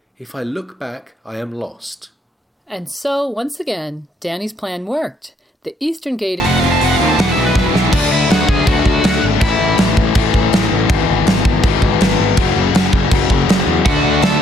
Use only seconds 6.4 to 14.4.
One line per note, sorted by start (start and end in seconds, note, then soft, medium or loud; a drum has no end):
6.43 6.57 F1 medium
6.43 6.61 F2 loud
6.43 6.62 C3 loud
6.43 6.62 F3 medium
6.43 6.62 F3 loud
6.43 6.62 A3 loud
6.43 6.63 C4 loud
6.43 6.63 F4 loud
6.43 6.60 F#5 loud
6.43 open hi-hat medium
6.60 6.76 F1 medium
6.60 6.79 F2 medium
6.60 6.80 C3 medium
6.60 6.79 F3 medium
6.60 6.80 F3 medium
6.60 6.80 A3 medium
6.60 6.70 F5 loud
6.64 6.81 C4 loud
6.64 6.81 F4 medium
6.72 6.82 A5 loud
6.80 6.94 F1 medium
6.80 6.98 F2 medium
6.80 6.99 C3 loud
6.80 6.99 F3 loud
6.80 6.99 A3 medium
6.80 7.00 C4 loud
6.80 7.00 F4 loud
6.80 6.96 F#5 loud
6.80 open hi-hat medium
6.96 7.13 D#2 medium
6.96 7.17 F2 medium
6.96 7.17 C3 medium
6.96 7.17 F3 medium
6.96 7.07 F5 loud
7.00 7.18 F3 medium
7.00 7.18 A3 medium
7.00 7.18 C4 medium
7.00 7.18 F4 loud
7.09 7.20 A5 loud
7.18 7.31 E1 loud
7.18 7.35 E2 loud
7.18 7.36 B2 loud
7.18 7.36 E3 loud
7.18 7.36 G#3 medium
7.18 7.36 B3 medium
7.18 7.37 E4 loud
7.18 7.31 F#5 loud
7.18 snare loud
7.18 open hi-hat medium
7.31 7.43 E5 loud
7.36 7.50 B1 medium
7.36 7.53 E2 medium
7.36 7.54 B2 medium
7.36 7.54 E3 medium
7.36 7.54 E3 loud
7.36 7.54 G#3 medium
7.36 7.54 B3 medium
7.36 7.55 E4 medium
7.45 7.62 B4 loud
7.54 7.68 E1 medium
7.54 7.72 E2 loud
7.54 7.72 B2 loud
7.54 7.72 E3 loud
7.54 7.73 E3 loud
7.54 7.72 G#3 loud
7.54 7.73 B3 loud
7.54 7.73 E4 loud
7.54 kick medium
7.54 snare medium
7.73 7.87 B1 medium
7.73 7.91 E2 medium
7.73 7.91 B2 medium
7.73 7.91 E3 medium
7.73 7.92 E3 loud
7.73 7.91 G#3 medium
7.73 7.92 B3 medium
7.73 7.91 E4 medium
7.73 snare medium
7.92 8.06 D2 loud
7.92 8.64 D3 loud
7.92 8.67 A3 loud
7.92 8.10 D4 medium
7.92 8.67 D4 loud
7.92 8.12 D5 medium
7.92 kick loud
7.92 crash loud
7.92 crash medium
8.11 8.25 D2 medium
8.11 8.29 E4 medium
8.11 8.30 E5 loud
8.30 8.43 D2 medium
8.30 8.47 F#4 medium
8.30 8.49 F#5 loud
8.30 snare loud
8.30 crash medium
8.49 8.62 D2 medium
8.49 8.66 G#4 medium
8.49 8.67 G#5 medium
8.49 kick medium
8.65 8.81 D2 medium
8.65 9.39 D3 medium
8.65 9.40 A3 medium
8.65 9.41 D4 medium
8.65 9.19 F#4 medium
8.65 9.23 F#5 loud
8.65 kick loud
8.65 crash medium
8.86 8.99 D2 loud
8.86 kick medium
9.04 9.17 D2 loud
9.04 snare loud
9.04 crash medium
9.23 9.36 G#1 medium
9.39 9.55 A1 loud
9.39 10.13 A2 loud
9.39 10.16 E3 loud
9.39 10.15 A3 loud
9.39 9.76 E4 medium
9.39 9.76 E5 medium
9.39 kick loud
9.39 crash medium
9.60 9.73 A1 medium
9.78 9.92 A1 medium
9.78 snare loud
9.78 crash medium
9.97 10.10 A1 medium
9.97 kick medium
10.14 10.29 A1 loud
10.14 10.88 A2 medium
10.14 10.89 E3 medium
10.14 10.90 A3 medium
10.14 kick loud
10.14 crash medium
10.34 10.47 A1 loud
10.34 kick medium
10.53 10.66 A1 loud
10.53 snare loud
10.53 crash medium
10.72 10.85 A1 medium
10.88 11.03 G#1 loud
10.88 11.61 E2 loud
10.88 11.63 B2 loud
10.88 11.64 E3 loud
10.88 kick loud
10.88 crash medium
11.09 11.22 G#1 medium
11.27 11.40 G#1 loud
11.27 snare loud
11.27 crash medium
11.45 11.59 G#1 medium
11.45 kick medium
11.63 11.77 G#1 loud
11.63 12.36 E2 medium
11.63 12.37 B2 loud
11.63 12.38 E3 loud
11.63 kick loud
11.63 crash medium
11.82 11.95 G#1 loud
11.82 kick medium
12.01 12.14 G#1 loud
12.01 snare loud
12.01 crash medium
12.19 12.33 G#1 medium
12.36 12.51 F#1 medium
12.36 13.09 F#2 loud
12.36 13.11 C#3 loud
12.36 13.13 F#3 loud
12.36 kick loud
12.36 crash medium
12.56 12.69 F#1 medium
12.74 12.88 F#1 medium
12.74 snare loud
12.74 crash medium
12.93 13.06 F#1 medium
12.93 kick medium
13.11 13.25 F#1 medium
13.11 13.84 F#2 medium
13.11 13.84 C#3 medium
13.11 13.86 F#3 medium
13.11 kick loud
13.11 crash medium
13.30 13.44 F#1 loud
13.30 kick medium
13.48 13.62 F#1 loud
13.48 snare loud
13.48 crash medium
13.67 13.80 E2 medium
13.85 13.99 D2 loud
13.85 14.42 D3 medium
13.85 14.42 D3 loud
13.85 14.42 A3 medium
13.85 14.42 A3 loud
13.85 14.42 D4 loud
13.85 14.20 F#4 medium
13.85 14.42 F#4 loud
13.85 14.24 F#5 loud
13.85 kick loud
13.85 crash medium
14.04 14.18 D2 medium
14.22 14.36 D2 medium
14.22 14.41 A4 medium
14.22 14.41 A5 medium
14.22 snare loud
14.22 crash medium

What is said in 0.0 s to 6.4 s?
If I look back, I am lost. And so, once again, Dany's plan worked. The eastern gate